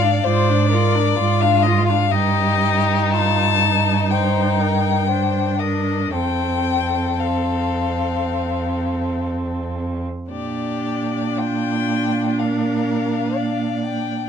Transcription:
Already playing: G#2 D5 F5
0.02 D4
0.23 G#2 F4 C5 D5
0.49 D4
0.70 F4 A#4
0.95 D4
1.16 G#2 F4
1.40 D4 F5
1.63 F4 D#5
1.87 D4 F5
2.10 G2 D#4 G4 D#5
3.13 F4 A5
3.63 D#4
4.11 D#4 C5 G5
4.59 A#4
5.08 D4 C5
5.59 A#4 D#5
6.11 F2 C4 A4 G5
7.18 C4 F5
10.30 A#2 D4 G4 D5
11.38 F4 G5
12.38 A#4 F5
13.36 D5
13.83 G5

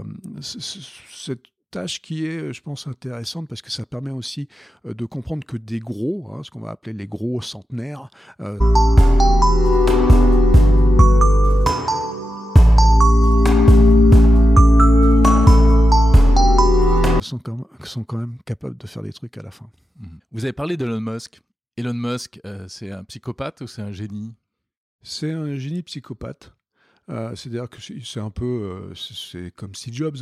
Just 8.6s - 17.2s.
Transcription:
Already playing: A1 A3 C#4 G4 B5
8.75 A5, cajon slap
8.97 E1 E3 B3 D4 F#4 G4, cajon bass
9.20 G5, cajon slap
9.42 B5, cajon slap
9.65 cajon slap
9.72 cajon slap
9.80 cajon slap
9.87 cajon slap
10.10 E1, cajon bass
10.15 cajon slap
10.21 cajon slap
10.26 cajon slap
10.32 cajon slap
10.54 G1, cajon bass
10.76 G3 A4 B4, cajon slap
10.99 G1 C#6, cajon slap
11.21 D6, cajon slap
11.44 cajon slap
11.49 cajon slap
11.55 cajon slap
11.61 cajon slap
11.66 B5, cajon bass, cajon slap
11.88 A5
12.56 A1 A3 C#4 G4, cajon bass
12.78 A5, cajon slap
13.00 C#6, cajon slap
13.23 cajon slap
13.30 cajon slap
13.38 cajon slap
13.46 cajon slap
13.68 A1, cajon bass
13.73 cajon slap
13.79 cajon slap
13.84 cajon slap
13.90 cajon slap
14.12 A1, cajon bass
14.35 A4, cajon slap
14.56 A1 D6, cajon slap
14.79 E6, cajon slap
15.02 cajon slap
15.09 cajon slap
15.17 cajon slap
15.25 C#6, cajon slap
15.47 A1 B5, cajon bass
15.52 cajon slap
15.58 cajon slap
15.64 cajon slap
15.69 cajon slap
15.92 A5, cajon slap
16.14 E1 E3 B3 D4 F#4 G4, cajon bass
16.36 G5, cajon slap
16.58 B5, cajon slap
16.81 cajon slap
16.89 cajon slap
16.96 cajon slap
17.04 cajon slap

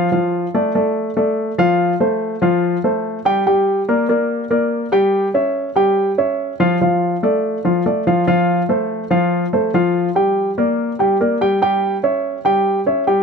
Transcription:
0.12 F3 F4 F5
0.54 A3 A4 D5
0.75 A3 A4 D5
1.17 A3 A4 D5
1.58 F3 F4 F5
2.00 A3 A4 C5
2.42 F3 F4 F5
2.84 A3 A4 C5
3.25 G3 G4 G5
3.47 G3 G4 G5
3.88 A#3 A#4 D5
4.09 A#3 A#4 D5
4.50 A#3 A#4 D5
4.92 G3 G4 G5
5.34 C#4 C#5 E5
5.76 G3 G4 G5
6.18 C#4 C#5 E5
6.60 F3 F4 F5
6.81 F3 F4 F5
7.23 A3 A4 D5
7.65 F3 F4 F5
7.86 A3 A4 D5
8.07 F3 F4 F5
8.27 F3 F4 F5
8.69 A3 A4 C5
9.11 F3 F4 F5
9.53 A3 A4 C5
9.74 F3 F4 F5
10.15 G3 G4 G5
10.58 A#3 A#4 D5
10.99 G3 G4 G5
11.20 A#3 A#4 D5
11.41 G3 G4 G5
11.62 G3 G4 G5
12.03 C#4 C#5 E5
12.45 G3 G4 G5
12.86 C#4 C#5 E5
13.07 G3 G4 G5

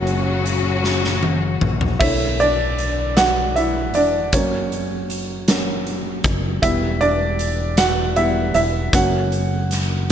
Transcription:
Already playing: F#1 A#2 C#3 F#3 A#3 C#4 F#4 F#5
0.07 closed hi-hat
0.46 closed hi-hat
0.84 snare
1.04 snare
1.23 high tom
1.61 A#1, mid tom
1.81 floor tom
1.99 B1 D3 A3 E4 C#5 E5, kick, crash
2.40 D4 D5, closed hi-hat
2.78 closed hi-hat
3.17 F#4 F#5, snare, closed hi-hat
3.56 E4 E5, closed hi-hat
3.94 E1 D4 D5, closed hi-hat
4.33 F#1 F#3 A#3 C#4 C#5, kick, closed hi-hat
4.72 closed hi-hat
5.10 closed hi-hat
5.48 F#3 A#3 C#4, snare, closed hi-hat
5.87 closed hi-hat
6.24 F#1, kick, closed hi-hat
6.62 E1 G3 B3 E4 E5, kick, closed hi-hat
7.01 D4 D5, closed hi-hat
7.39 closed hi-hat
7.77 F#4 F#5, snare, closed hi-hat
8.16 G3 B3 E4 E5, closed hi-hat
8.54 E1 E4 E5, closed hi-hat
8.93 F#1 F#3 A#3 C#4 F#4 F#5, kick, closed hi-hat
9.32 closed hi-hat
9.71 snare, closed hi-hat

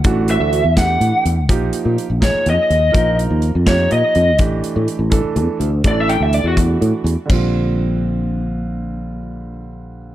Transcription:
0.04 A1 E3 A3 D4 F#4, kick, closed hi-hat
0.28 E5, closed hi-hat
0.40 D2
0.53 closed hi-hat
0.64 E2
0.76 E3 A3 D4 G4 F#5, kick, snare, closed hi-hat
1.00 A2, closed hi-hat
1.25 E2, closed hi-hat
1.49 A#1 F3 A#3 D#4 G4, kick, closed hi-hat
1.73 closed hi-hat
1.85 A#2
1.98 closed hi-hat
2.10 A#1
2.20 F3 A#3 D#4 G#4 C#5, kick, snare, closed hi-hat
2.46 F2 D#5, closed hi-hat
2.70 D#2, closed hi-hat
2.92 A#1 F3 A#3 D#4 A#4, kick, closed hi-hat
3.19 closed hi-hat
3.30 D#2
3.42 closed hi-hat
3.55 F2
3.66 F3 A#3 D#4 G4 C#5, kick, snare, closed hi-hat
3.91 A#2 D#5, closed hi-hat
4.15 F2, closed hi-hat
4.38 A1 E3 A3 D4 G4, kick, closed hi-hat
4.64 closed hi-hat
4.76 A2
4.88 closed hi-hat
4.99 A1
5.10 E3 A3 D4 A4, kick, closed hi-hat
5.25 muted fretless electric bass stroke
5.36 E2, closed hi-hat
5.60 D2, closed hi-hat
5.84 A1 E3 A3 D4 A4 D5, kick, closed hi-hat
6.00 E5
6.09 G5, closed hi-hat
6.20 D2 E5
6.33 D5, closed hi-hat
6.44 E2 F#4
6.57 E3 A3 D4 F#4, kick, closed hi-hat
6.81 A2, closed hi-hat
7.04 E2, closed hi-hat
7.25 D3 G3 C4
7.30 A#1 F4, kick, crash

